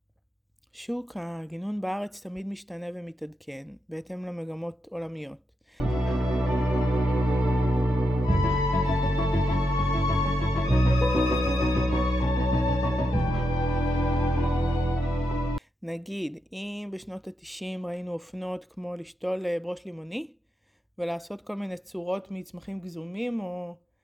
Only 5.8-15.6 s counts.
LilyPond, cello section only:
\new Staff \with { instrumentName = "Cello section" } { \clef bass \time 4/4 \key b \minor \tempo 4 = 98 b,1 | fis,16 fis,16 r16 fis,16 fis,16 fis,16 fis,16 fis,16 fis,16 r16 fis,16 fis,16 fis,16 fis,16 fis,16 fis,16 | b,16 b,16 r16 b,16 b,16 b,16 b,16 b,16 b,16 r16 b,16 b,16 b,16 b,16 b,16 b,16 | e,1 | }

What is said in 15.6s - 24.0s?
נגיד, אם בשנות ה-90 ראינו אופנות כמו לשתול אה, ברוש לימוני, ולעשות כל מיני צורות מצמחים גזומים, או